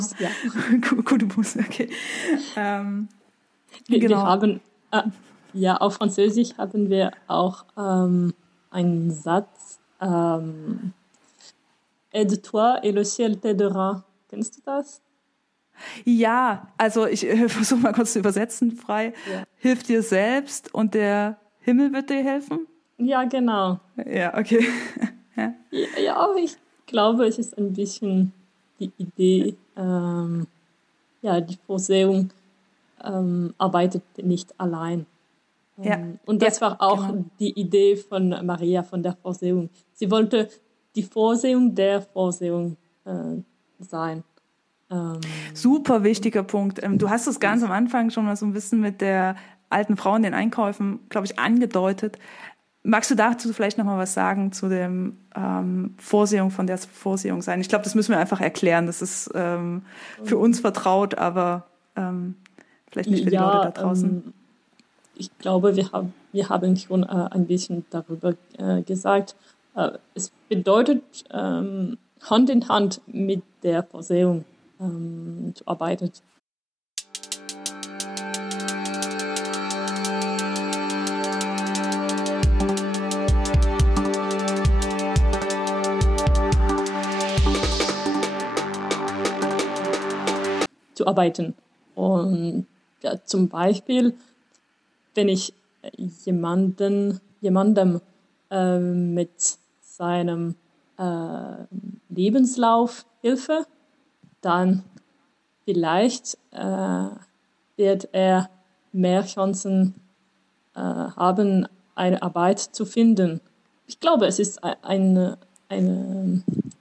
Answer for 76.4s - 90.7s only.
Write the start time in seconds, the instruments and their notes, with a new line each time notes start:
76.98 synth drone G3 D4 A4 G5, ambient pad G4, closed hi-hat
77.15 closed hi-hat
77.23 ambient pad D5, closed hi-hat
77.32 ambient pad A5, closed hi-hat
77.49 closed hi-hat
77.66 closed hi-hat
77.83 closed hi-hat
78.00 closed hi-hat
78.17 closed hi-hat
78.34 closed hi-hat
78.51 closed hi-hat
78.60 closed hi-hat
78.68 closed hi-hat
78.85 closed hi-hat
78.94 closed hi-hat
79.02 closed hi-hat
79.11 closed hi-hat
79.19 closed hi-hat
79.36 closed hi-hat
79.45 closed hi-hat
79.54 closed hi-hat
79.71 closed hi-hat
79.88 closed hi-hat
79.96 closed hi-hat
80.05 closed hi-hat
80.22 closed hi-hat
80.39 closed hi-hat
80.56 closed hi-hat
80.73 closed hi-hat
80.90 closed hi-hat
81.07 closed hi-hat
81.24 closed hi-hat
81.32 closed hi-hat
81.41 closed hi-hat
81.58 closed hi-hat
81.67 closed hi-hat
81.75 closed hi-hat
81.84 closed hi-hat
81.92 closed hi-hat
82.09 closed hi-hat
82.18 closed hi-hat
82.26 closed hi-hat
82.43 synth drone G4 A4, kick, closed hi-hat
82.60 synth stab G3 D4 G4, closed hi-hat
82.69 synth stab G3 D4 G4, closed hi-hat
82.77 closed hi-hat
82.94 closed hi-hat
83.11 closed hi-hat
83.28 kick, closed hi-hat
83.45 closed hi-hat
83.54 kick
83.62 closed hi-hat
83.79 kick, closed hi-hat
83.97 synth stab G3 D4 G4, closed hi-hat
84.05 synth stab G3 D4 G4, closed hi-hat
84.14 closed hi-hat
84.31 closed hi-hat
84.39 closed hi-hat
84.48 closed hi-hat
84.56 closed hi-hat
84.65 kick, closed hi-hat
84.82 closed hi-hat
84.91 closed hi-hat
84.99 closed hi-hat
85.16 kick, closed hi-hat, riser
85.33 synth stab G3 D4 G4, closed hi-hat
85.42 synth stab G3 D4 G4, closed hi-hat
85.50 closed hi-hat
85.67 closed hi-hat
85.84 closed hi-hat
86.01 kick, closed hi-hat
86.18 closed hi-hat
86.27 kick
86.35 closed hi-hat
86.52 kick, closed hi-hat
86.69 synth stab G3 D4 G4, closed hi-hat
86.78 synth stab G3 D4 G4, closed hi-hat
86.86 closed hi-hat
87.03 closed hi-hat
87.12 closed hi-hat
87.21 closed hi-hat
87.29 closed hi-hat
87.38 kick, closed hi-hat
87.46 synth stab G3 D4 G4
87.55 snare, closed hi-hat
87.63 kick, snare, closed hi-hat
87.72 closed hi-hat
87.80 snare
87.89 detuned saw bass G1, synth drone G3 D4 G4, snare, closed hi-hat, riser
88.06 detuned saw bass G1, synth stab G3 D4 G4, closed hi-hat
88.14 synth stab G3 D4 G4, closed hi-hat
88.23 snare, closed hi-hat
88.40 closed hi-hat
88.57 detuned saw bass G1, snare, closed hi-hat
88.74 closed hi-hat
88.91 snare, closed hi-hat
89.08 detuned saw bass G2, closed hi-hat
89.25 detuned saw bass G1, snare, closed hi-hat
89.42 detuned saw bass G1, synth stab G3 D4 G4, closed hi-hat
89.51 synth stab G3 D4 G4, closed hi-hat
89.59 snare, closed hi-hat
89.76 closed hi-hat
89.85 closed hi-hat
89.93 detuned saw bass G1, snare, closed hi-hat
90.02 closed hi-hat
90.10 closed hi-hat
90.27 snare, closed hi-hat
90.36 closed hi-hat
90.44 detuned saw bass G2, closed hi-hat
90.61 detuned saw bass G1, snare, closed hi-hat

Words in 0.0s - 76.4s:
Pouce, ja. Coup de Pouce, okay. Ähm, wir, genau. wir haben, äh, ja, auf Französisch haben wir auch ähm, einen Satz, ähm, Aide-toi et le ciel t'aidera. Kennst du das? Ja, also ich äh, versuche mal kurz zu übersetzen, frei. Ja. Hilf dir selbst und der Himmel wird dir helfen? Ja, genau. Ja, okay. ja, ja ich glaube, es ist ein bisschen die Idee, ähm, ja, die Vorsehung ähm, arbeitet nicht allein. Ähm, ja. Und das ja, war auch genau. die Idee von Maria von der Vorsehung. Sie wollte die Vorsehung der Vorsehung äh, sein. Ähm, Super wichtiger Punkt. Ähm, du hast es ganz am Anfang schon mal so ein bisschen mit der alten Frau in den Einkäufen, glaube ich, angedeutet. Magst du dazu vielleicht noch mal was sagen zu dem ähm, Vorsehung von der Vorsehung sein? Ich glaube, das müssen wir einfach erklären. Das ist ähm, für uns vertraut, aber ähm, vielleicht nicht für die ja, Leute da draußen. Ähm, ich glaube, wir haben, wir haben schon äh, ein bisschen darüber äh, gesagt. Äh, es bedeutet, ähm, Hand in Hand mit der Vorsehung ähm, zu, arbeiten,